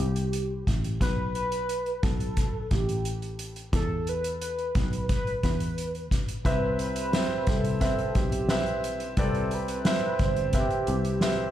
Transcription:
Already playing: G4
0.00 C2
0.16 closed hi-hat
0.33 closed hi-hat
0.67 A1, kick, closed hi-hat
0.84 closed hi-hat
1.01 B1 B4, kick, closed hi-hat
1.35 B4, closed hi-hat
1.52 closed hi-hat
1.69 closed hi-hat
1.86 closed hi-hat
2.03 B1 A4, kick, closed hi-hat
2.20 closed hi-hat
2.37 kick, closed hi-hat
2.71 A1 G4, kick, closed hi-hat
2.89 closed hi-hat
3.05 closed hi-hat
3.22 closed hi-hat
3.39 closed hi-hat
3.56 closed hi-hat
3.73 E2 A4, kick, closed hi-hat
4.07 B4, closed hi-hat
4.24 closed hi-hat
4.41 B4, closed hi-hat
4.59 closed hi-hat
4.75 B1, kick, closed hi-hat
4.93 closed hi-hat
5.09 B4, kick, closed hi-hat
5.27 closed hi-hat
5.43 E2 B4, kick, closed hi-hat
5.60 closed hi-hat
5.78 closed hi-hat
5.95 closed hi-hat
6.11 B1, kick, closed hi-hat
6.28 closed hi-hat
6.45 C2 C3 G3 C4 E4 B4 E5, kick, closed hi-hat
6.79 B4, closed hi-hat
6.96 closed hi-hat
7.13 C4 B4 E5, snare, closed hi-hat
7.47 C2 A4, kick, closed hi-hat
7.64 closed hi-hat
7.80 C4 B4 E5, kick, closed hi-hat
7.98 closed hi-hat
8.15 B1 G4, kick, closed hi-hat
8.32 closed hi-hat
8.49 C4 B4 E5, snare, closed hi-hat
8.66 closed hi-hat
8.84 closed hi-hat
9.00 closed hi-hat
9.17 C2 C3 A3 C4 A4 B4 D5, kick, closed hi-hat
9.34 closed hi-hat
9.51 B4, closed hi-hat
9.68 closed hi-hat
9.85 C4 B4 E5, snare, closed hi-hat
10.19 G1, kick, closed hi-hat
10.23 C5
10.36 closed hi-hat
10.53 C4 B4 E5, kick, closed hi-hat
10.58 G4
10.70 closed hi-hat
10.87 C2, closed hi-hat
11.05 closed hi-hat
11.21 C4 B4 E5, snare, closed hi-hat

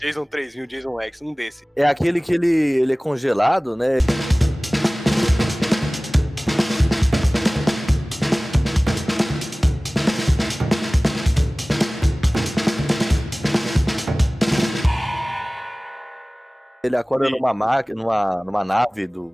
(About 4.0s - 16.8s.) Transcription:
4.08 snare, closed hi-hat, high conga
4.19 snare
4.30 kick, closed hi-hat
4.41 kick, closed hi-hat, high conga
4.64 closed hi-hat
4.73 snare, high conga
4.84 snare, closed hi-hat
5.06 snare, closed hi-hat, high conga
5.11 snare, closed hi-hat
5.17 snare, closed hi-hat
5.23 snare, closed hi-hat
5.28 kick, closed hi-hat
5.39 snare, high conga, low conga
5.49 closed hi-hat
5.62 snare
5.71 snare, closed hi-hat
5.82 high conga
5.94 closed hi-hat
6.04 closed hi-hat
6.14 kick, closed hi-hat, high conga
6.37 closed hi-hat
6.46 snare, high conga
6.58 snare, open hi-hat
6.70 snare
6.80 kick, closed hi-hat, high conga
6.91 snare
7.02 kick, closed hi-hat
7.12 snare, high conga, low conga
7.23 kick, closed hi-hat
7.34 snare
7.45 snare, closed hi-hat
7.56 high conga
7.67 snare, closed hi-hat
7.88 kick, closed hi-hat, high conga
8.11 closed hi-hat
8.21 snare, high conga
8.32 snare, closed hi-hat
8.53 kick, closed hi-hat, high conga
8.65 snare
8.76 kick, closed hi-hat
8.87 snare, high conga, low conga
8.97 closed hi-hat
9.08 snare
9.19 snare, closed hi-hat
9.30 high conga
9.41 closed hi-hat
9.52 closed hi-hat
9.63 kick, closed hi-hat, high conga
9.85 closed hi-hat
9.96 snare, high conga
10.07 snare, open hi-hat
10.18 snare
10.27 kick, closed hi-hat, high conga
10.39 snare
10.50 closed hi-hat
10.60 high conga, low conga
10.71 snare, closed hi-hat
10.82 snare
10.94 kick, closed hi-hat
11.04 snare, closed hi-hat, high conga
11.16 snare
11.26 kick, closed hi-hat
11.36 kick, closed hi-hat, high conga
11.59 closed hi-hat
11.70 snare, high conga
11.81 snare, closed hi-hat
12.02 kick, closed hi-hat, high conga
12.23 kick, closed hi-hat
12.34 snare, high conga, low conga
12.46 closed hi-hat
12.57 snare
12.67 snare, closed hi-hat
12.79 high conga
12.89 snare, closed hi-hat
13.00 snare, closed hi-hat
13.10 kick, closed hi-hat, high conga
13.32 closed hi-hat
13.43 snare, high conga
13.54 snare, open hi-hat
13.65 snare
13.75 kick, closed hi-hat, high conga
13.87 snare
13.98 closed hi-hat
14.07 high conga, low conga
14.19 kick, closed hi-hat
14.41 snare, closed hi-hat
14.46 snare, closed hi-hat
14.51 snare, closed hi-hat, high conga
14.57 snare, closed hi-hat
14.62 snare, closed hi-hat
14.74 snare
14.84 kick, crash

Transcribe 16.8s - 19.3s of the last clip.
Ele acorda Sim. numa máquina, numa, numa nave do.